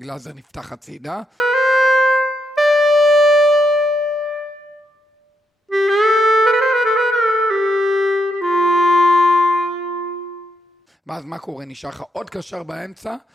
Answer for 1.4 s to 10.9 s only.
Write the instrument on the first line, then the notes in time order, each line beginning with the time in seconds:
clarinet
Already playing: B4
1.54 C5
2.57 D5
5.71 G4
5.89 A4
6.46 A4 B4
6.53 B4
6.61 C5
6.73 B4
6.85 A4
6.97 B4
7.12 A4
7.50 G4
8.32 G4
8.41 F4